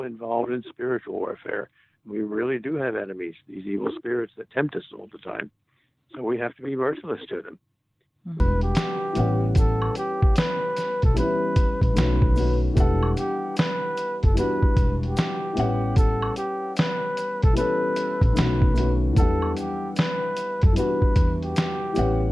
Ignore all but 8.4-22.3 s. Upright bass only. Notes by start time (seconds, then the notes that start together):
Already playing: E1
9.17 A1
11.03 B1
11.82 A1
11.97 B1
12.77 E1
14.24 F#1
14.63 muted upright bass stroke
14.77 E1
15.57 A1
17.44 B1
18.22 A1
18.37 B1
19.17 E2
20.63 F#2
21.02 muted upright bass stroke
21.17 E2
21.98 A1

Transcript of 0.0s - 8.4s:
involved in spiritual warfare. We really do have enemies, these evil spirits that tempt us all the time. So we have to be merciless to them. Mm-hmm.